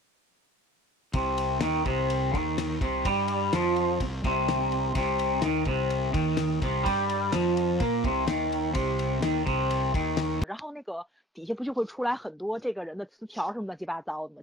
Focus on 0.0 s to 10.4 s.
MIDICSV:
0, 0, Header, 1, 4, 480
1, 0, Start_track
1, 0, Key_signature, -3, "minor"
1, 0, Tempo, 475813
1, 1154, Time_signature, 4, 2, 24, 8
1, 10528, End_track
2, 0, Start_track
2, 0, Title_t, "Clean electric guitar"
2, 0, Program_c, 0, 27
2, 1152, Note_on_c, 0, 48, 96
2, 1626, Note_off_c, 0, 48, 0
2, 1632, Note_on_c, 0, 51, 98
2, 1866, Note_off_c, 0, 51, 0
2, 1877, Note_on_c, 0, 48, 101
2, 2369, Note_off_c, 0, 48, 0
2, 2369, Note_on_c, 0, 51, 96
2, 2835, Note_off_c, 0, 51, 0
2, 2842, Note_on_c, 0, 48, 105
2, 3071, Note_off_c, 0, 48, 0
2, 3084, Note_on_c, 0, 55, 96
2, 3552, Note_off_c, 0, 55, 0
2, 3566, Note_on_c, 0, 53, 100
2, 4033, Note_off_c, 0, 53, 0
2, 4054, Note_on_c, 0, 48, 82
2, 4236, Note_off_c, 0, 48, 0
2, 4289, Note_on_c, 0, 48, 104
2, 4988, Note_off_c, 0, 48, 0
2, 5000, Note_on_c, 0, 48, 105
2, 5469, Note_off_c, 0, 48, 0
2, 5487, Note_on_c, 0, 51, 102
2, 5713, Note_off_c, 0, 51, 0
2, 5722, Note_on_c, 0, 48, 99
2, 6181, Note_off_c, 0, 48, 0
2, 6185, Note_on_c, 0, 51, 95
2, 6661, Note_off_c, 0, 51, 0
2, 6684, Note_on_c, 0, 48, 112
2, 6894, Note_on_c, 0, 55, 106
2, 6910, Note_off_c, 0, 48, 0
2, 7375, Note_off_c, 0, 55, 0
2, 7388, Note_on_c, 0, 53, 87
2, 7862, Note_off_c, 0, 53, 0
2, 7868, Note_on_c, 0, 58, 107
2, 8102, Note_off_c, 0, 58, 0
2, 8118, Note_on_c, 0, 48, 99
2, 8346, Note_off_c, 0, 48, 0
2, 8350, Note_on_c, 0, 51, 89
2, 8808, Note_off_c, 0, 51, 0
2, 8812, Note_on_c, 0, 48, 100
2, 9293, Note_off_c, 0, 48, 0
2, 9305, Note_on_c, 0, 51, 90
2, 9537, Note_off_c, 0, 51, 0
2, 9541, Note_on_c, 0, 48, 93
2, 10018, Note_off_c, 0, 48, 0
2, 10037, Note_on_c, 0, 51, 88
2, 10507, Note_off_c, 0, 51, 0
2, 10528, End_track
3, 0, Start_track
3, 0, Title_t, "Fingered electric bass"
3, 0, Program_c, 1, 33
3, 1154, Note_on_c, 1, 36, 92
3, 1601, Note_off_c, 1, 36, 0
3, 1636, Note_on_c, 1, 39, 87
3, 1858, Note_off_c, 1, 39, 0
3, 1876, Note_on_c, 1, 36, 87
3, 2322, Note_off_c, 1, 36, 0
3, 2362, Note_on_c, 1, 39, 92
3, 2805, Note_off_c, 1, 39, 0
3, 2836, Note_on_c, 1, 36, 85
3, 3059, Note_off_c, 1, 36, 0
3, 3079, Note_on_c, 1, 43, 90
3, 3523, Note_off_c, 1, 43, 0
3, 3564, Note_on_c, 1, 41, 93
3, 4006, Note_off_c, 1, 41, 0
3, 4046, Note_on_c, 1, 36, 68
3, 4263, Note_off_c, 1, 36, 0
3, 4281, Note_on_c, 1, 36, 93
3, 4957, Note_off_c, 1, 36, 0
3, 5003, Note_on_c, 1, 36, 92
3, 5444, Note_off_c, 1, 36, 0
3, 5488, Note_on_c, 1, 39, 83
3, 5704, Note_off_c, 1, 39, 0
3, 5718, Note_on_c, 1, 36, 86
3, 6161, Note_off_c, 1, 36, 0
3, 6197, Note_on_c, 1, 39, 108
3, 6640, Note_off_c, 1, 39, 0
3, 6684, Note_on_c, 1, 36, 95
3, 6901, Note_off_c, 1, 36, 0
3, 6923, Note_on_c, 1, 43, 92
3, 7364, Note_off_c, 1, 43, 0
3, 7410, Note_on_c, 1, 41, 78
3, 7847, Note_off_c, 1, 41, 0
3, 7875, Note_on_c, 1, 46, 82
3, 8096, Note_off_c, 1, 46, 0
3, 8112, Note_on_c, 1, 36, 94
3, 8334, Note_off_c, 1, 36, 0
3, 8364, Note_on_c, 1, 39, 75
3, 8804, Note_off_c, 1, 39, 0
3, 8835, Note_on_c, 1, 36, 94
3, 9279, Note_off_c, 1, 36, 0
3, 9322, Note_on_c, 1, 39, 85
3, 9540, Note_off_c, 1, 39, 0
3, 9554, Note_on_c, 1, 36, 92
3, 9999, Note_off_c, 1, 36, 0
3, 10034, Note_on_c, 1, 39, 95
3, 10479, Note_off_c, 1, 39, 0
3, 10528, End_track
4, 0, Start_track
4, 0, Title_t, "Drums"
4, 1144, Note_on_c, 9, 51, 81
4, 1149, Note_on_c, 9, 36, 103
4, 1245, Note_off_c, 9, 51, 0
4, 1249, Note_off_c, 9, 36, 0
4, 1389, Note_on_c, 9, 51, 78
4, 1490, Note_off_c, 9, 51, 0
4, 1620, Note_on_c, 9, 51, 92
4, 1621, Note_on_c, 9, 38, 102
4, 1720, Note_off_c, 9, 51, 0
4, 1721, Note_off_c, 9, 38, 0
4, 1872, Note_on_c, 9, 51, 63
4, 1873, Note_on_c, 9, 36, 91
4, 1973, Note_off_c, 9, 51, 0
4, 1974, Note_off_c, 9, 36, 0
4, 2118, Note_on_c, 9, 51, 80
4, 2219, Note_off_c, 9, 51, 0
4, 2358, Note_on_c, 9, 36, 102
4, 2367, Note_on_c, 9, 51, 69
4, 2459, Note_off_c, 9, 36, 0
4, 2468, Note_off_c, 9, 51, 0
4, 2602, Note_on_c, 9, 51, 95
4, 2603, Note_on_c, 9, 38, 104
4, 2703, Note_off_c, 9, 51, 0
4, 2704, Note_off_c, 9, 38, 0
4, 2836, Note_on_c, 9, 36, 111
4, 2839, Note_on_c, 9, 51, 66
4, 2937, Note_off_c, 9, 36, 0
4, 2940, Note_off_c, 9, 51, 0
4, 3077, Note_on_c, 9, 36, 101
4, 3079, Note_on_c, 9, 51, 92
4, 3178, Note_off_c, 9, 36, 0
4, 3180, Note_off_c, 9, 51, 0
4, 3309, Note_on_c, 9, 51, 72
4, 3410, Note_off_c, 9, 51, 0
4, 3558, Note_on_c, 9, 51, 90
4, 3559, Note_on_c, 9, 38, 107
4, 3659, Note_off_c, 9, 51, 0
4, 3660, Note_off_c, 9, 38, 0
4, 3797, Note_on_c, 9, 51, 60
4, 3897, Note_off_c, 9, 51, 0
4, 4039, Note_on_c, 9, 36, 82
4, 4039, Note_on_c, 9, 51, 82
4, 4140, Note_off_c, 9, 36, 0
4, 4140, Note_off_c, 9, 51, 0
4, 4279, Note_on_c, 9, 36, 102
4, 4281, Note_on_c, 9, 51, 66
4, 4379, Note_off_c, 9, 36, 0
4, 4382, Note_off_c, 9, 51, 0
4, 4524, Note_on_c, 9, 51, 82
4, 4525, Note_on_c, 9, 38, 107
4, 4625, Note_off_c, 9, 51, 0
4, 4626, Note_off_c, 9, 38, 0
4, 4760, Note_on_c, 9, 51, 59
4, 4861, Note_off_c, 9, 51, 0
4, 4994, Note_on_c, 9, 51, 92
4, 4997, Note_on_c, 9, 36, 107
4, 5095, Note_off_c, 9, 51, 0
4, 5098, Note_off_c, 9, 36, 0
4, 5238, Note_on_c, 9, 51, 70
4, 5339, Note_off_c, 9, 51, 0
4, 5466, Note_on_c, 9, 51, 89
4, 5467, Note_on_c, 9, 38, 103
4, 5567, Note_off_c, 9, 51, 0
4, 5568, Note_off_c, 9, 38, 0
4, 5702, Note_on_c, 9, 51, 56
4, 5713, Note_on_c, 9, 36, 89
4, 5803, Note_off_c, 9, 51, 0
4, 5813, Note_off_c, 9, 36, 0
4, 5955, Note_on_c, 9, 51, 76
4, 6056, Note_off_c, 9, 51, 0
4, 6195, Note_on_c, 9, 36, 102
4, 6196, Note_on_c, 9, 51, 67
4, 6296, Note_off_c, 9, 36, 0
4, 6297, Note_off_c, 9, 51, 0
4, 6426, Note_on_c, 9, 51, 94
4, 6427, Note_on_c, 9, 38, 108
4, 6527, Note_off_c, 9, 51, 0
4, 6528, Note_off_c, 9, 38, 0
4, 6677, Note_on_c, 9, 36, 98
4, 6677, Note_on_c, 9, 51, 70
4, 6778, Note_off_c, 9, 36, 0
4, 6778, Note_off_c, 9, 51, 0
4, 6917, Note_on_c, 9, 36, 103
4, 6920, Note_on_c, 9, 51, 91
4, 7018, Note_off_c, 9, 36, 0
4, 7021, Note_off_c, 9, 51, 0
4, 7157, Note_on_c, 9, 51, 71
4, 7258, Note_off_c, 9, 51, 0
4, 7389, Note_on_c, 9, 51, 92
4, 7390, Note_on_c, 9, 38, 93
4, 7490, Note_off_c, 9, 51, 0
4, 7491, Note_off_c, 9, 38, 0
4, 7636, Note_on_c, 9, 51, 67
4, 7737, Note_off_c, 9, 51, 0
4, 7869, Note_on_c, 9, 51, 82
4, 7872, Note_on_c, 9, 36, 100
4, 7970, Note_off_c, 9, 51, 0
4, 7973, Note_off_c, 9, 36, 0
4, 8112, Note_on_c, 9, 36, 106
4, 8115, Note_on_c, 9, 51, 62
4, 8213, Note_off_c, 9, 36, 0
4, 8216, Note_off_c, 9, 51, 0
4, 8348, Note_on_c, 9, 51, 86
4, 8349, Note_on_c, 9, 38, 100
4, 8448, Note_off_c, 9, 51, 0
4, 8450, Note_off_c, 9, 38, 0
4, 8599, Note_on_c, 9, 51, 60
4, 8700, Note_off_c, 9, 51, 0
4, 8823, Note_on_c, 9, 51, 82
4, 8830, Note_on_c, 9, 36, 94
4, 8924, Note_off_c, 9, 51, 0
4, 8931, Note_off_c, 9, 36, 0
4, 9070, Note_on_c, 9, 51, 70
4, 9171, Note_off_c, 9, 51, 0
4, 9305, Note_on_c, 9, 51, 86
4, 9306, Note_on_c, 9, 38, 109
4, 9406, Note_off_c, 9, 51, 0
4, 9407, Note_off_c, 9, 38, 0
4, 9550, Note_on_c, 9, 36, 82
4, 9550, Note_on_c, 9, 51, 63
4, 9650, Note_off_c, 9, 51, 0
4, 9651, Note_off_c, 9, 36, 0
4, 9791, Note_on_c, 9, 51, 78
4, 9892, Note_off_c, 9, 51, 0
4, 10031, Note_on_c, 9, 36, 108
4, 10037, Note_on_c, 9, 51, 72
4, 10131, Note_off_c, 9, 36, 0
4, 10138, Note_off_c, 9, 51, 0
4, 10260, Note_on_c, 9, 51, 96
4, 10261, Note_on_c, 9, 38, 121
4, 10361, Note_off_c, 9, 51, 0
4, 10362, Note_off_c, 9, 38, 0
4, 10528, End_track
0, 0, End_of_file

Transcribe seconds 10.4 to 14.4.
然后那个底下不就会出来很多这个人的词条什么乱七八糟的吗？